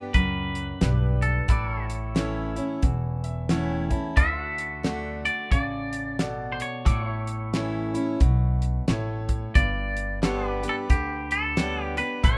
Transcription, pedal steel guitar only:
Already playing: G4 B4 D5
1.50 E4 B4 D5
1.72 C#5
1.76 A4
4.17 E4 A4 F5
4.39 F#4 F#5
6.85 F#4 A4 D5
7.07 E4 C#5
10.23 D4 A4 C#5
10.49 G4 B4
12.24 E4 A4 B4

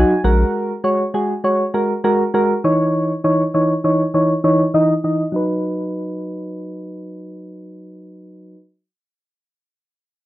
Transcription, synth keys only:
Already playing: F#3 D#4 F#4 G#5
0.24 G#3 F#4 A#4 F#5
0.84 G#3 F#4 C#5
1.14 G#3 F#4 G#4
1.44 G#3 F#4 C#5
1.74 G#3 F#4 A#4
2.04 G#3 F#4 A#4
2.34 G#3 F#4 A#4
2.64 E3 D#4 C#5
3.24 E3 D#4 C#5
3.54 E3 D#4 C#5
3.84 E3 D#4 C#5
4.14 E3 D#4 C#5
4.44 E3 D#4 C#5
4.74 E3 D#4 D#5
5.04 E3 D#4 D#5
5.32 F#3 D#4
5.36 B4

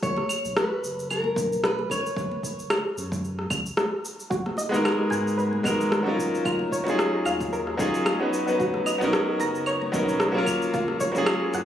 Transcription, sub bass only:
0.03 B1
0.45 B1
0.83 F#1
1.37 B1
2.17 F#1
2.58 F#1
2.97 F#2
3.51 C#2
4.31 G#1
4.73 G#1
5.11 G#2
5.65 G#1
6.45 D#1
6.87 D#1
7.26 D#2
7.79 D#1
8.60 B1
9.02 B1
9.40 F#1
9.94 B1
10.74 F#1
11.16 F#1
11.54 F#2

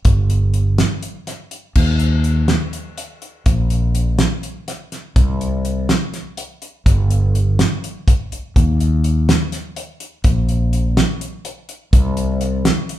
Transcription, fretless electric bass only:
0.05 G1
1.76 D#2
3.46 A#1
5.16 C2
6.86 G1
8.56 D#2
10.25 A#1
11.93 C2

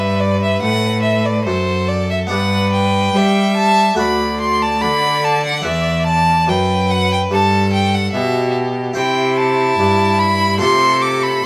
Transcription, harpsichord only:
Already playing: G2 D4 A4
0.63 A2
1.47 F#2
2.27 B3 D4 D5
2.31 G2
3.15 G3
3.95 A3 F#4 D5
3.99 D2
4.81 D3
5.62 E2 E4 B4
6.48 F#2
7.31 G2
8.14 B2
8.93 C3 E4 C5
9.79 G2
10.58 A3 F4 D5
10.62 C3

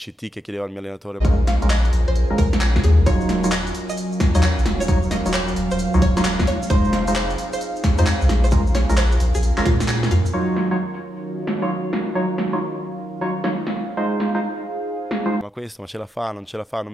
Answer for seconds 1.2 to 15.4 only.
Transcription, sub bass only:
Already playing: A#1
1.62 A#1
1.93 A#1
2.08 A#1
2.30 G#1
2.38 A#1
2.76 C#2
2.84 D#2
2.98 G#1
3.06 D#1
4.35 D#2
4.58 A#1
4.66 D#1
5.26 D#1
5.56 D#1
5.71 D#1
5.94 C#2
6.02 D#1
6.70 F1
7.99 F2
8.21 C2
8.29 A#1
8.90 A#1
9.20 A#1
9.35 A#1
9.58 G#1
9.66 A#2
10.11 F2

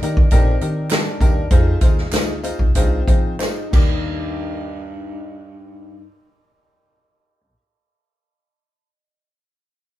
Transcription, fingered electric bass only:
0.02 D#3
0.32 A#1
0.61 D#3
1.20 D#2
1.51 F2
1.82 D#2
2.12 D2
2.59 C2
2.75 C2
3.08 F3
3.73 D#2

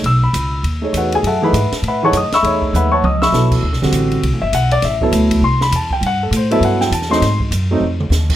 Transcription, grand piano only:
0.06 E6
0.24 B5
0.82 A3 D#4 G#4 C#5
0.97 F#4 B4 C#5 F#5
1.15 G#4 G#5
1.27 A4 E5 F#5 A5
1.42 E3 A3 D#4 G#4 B4 E5 F#5 B5
1.88 B4 E5 F#5 B5
2.03 E3 A3 D#4 G#4 C#5 F#5 A5 C#6
2.17 D#5 D#6
2.34 E5 B5 C#6 E6
2.43 A3 D#4 G#4 C#5
2.76 B4 E5 F#5 B5
2.92 C#5 F#5 A5 C#6
3.05 D#5 D#6
3.22 E5 B5 C#6 E6
3.32 F#3 B3 E4 A4
3.82 D3 G3 C4 F#4
4.42 E5
4.55 F#5
4.72 D5
4.85 E5
5.02 F#3 B3 E4 A4
5.44 C6
5.62 B5
5.76 A5
5.93 G5
6.07 F#5
6.23 A4
6.37 C5
6.51 F#3 B3 E4 A4 E5
6.65 F#5
6.81 G5
6.93 A5
7.10 F#3 A3 C4 D#4 C6
7.71 F#3 A3 C4 D#4

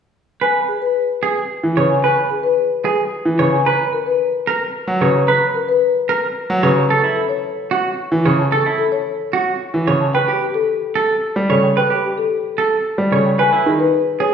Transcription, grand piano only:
1.63 E3
1.77 C#3
3.25 E3
3.39 C#3
4.87 F#3
5.01 C#3
6.50 F#3
6.63 C#3
8.12 E3
8.25 C#3
9.74 E3
9.88 C#3
11.36 G3
11.50 C#3
12.98 G3
13.12 C#3
13.66 D#3

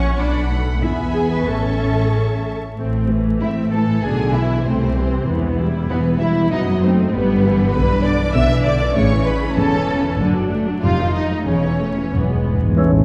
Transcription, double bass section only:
Already playing: A#1
0.18 B1
0.80 E2
1.47 A1
2.77 A1
3.40 A1
4.02 B1
4.65 C2
5.27 E1
5.90 E1
6.51 F#1
7.12 G1
7.74 B1
8.34 B1
8.95 A1
9.56 E1
10.19 F#1
10.82 F1
11.46 E1
12.11 E1
12.77 A1

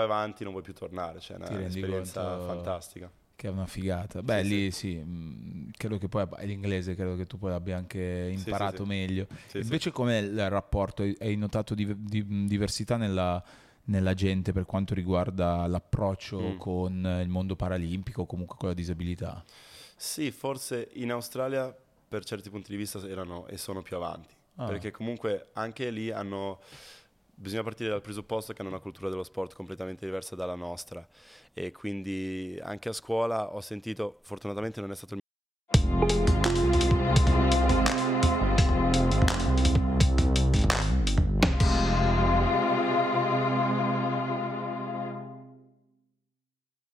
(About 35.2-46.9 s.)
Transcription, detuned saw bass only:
35.74 F1
36.28 G#1
36.45 F1
36.63 C2
37.70 G#1
38.41 G1
38.58 F1
39.11 G#1
39.29 F1
39.47 C2
40.54 G#1
40.89 C2
41.00 G1
41.43 F1
41.60 F1

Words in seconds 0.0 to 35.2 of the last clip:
avanti non vuoi più tornare, cioè è un'esperienza fantastica. Che è una figata. Beh, sì, lì sì, sì mm, credo che poi l'inglese credo che tu poi abbia anche imparato meglio. Invece com'è il rapporto? Hai notato di, di, diversità nella, nella, gente per quanto riguarda l'approccio mm. con il mondo paralimpico o comunque con la disabilità? Sì, forse in Australia per certi punti di vista erano e sono più avanti. Ah. Perché comunque anche lì hanno bisogna partire dal presupposto che hanno una cultura dello sport completamente diversa dalla nostra e quindi anche a scuola ho sentito, fortunatamente non è stato il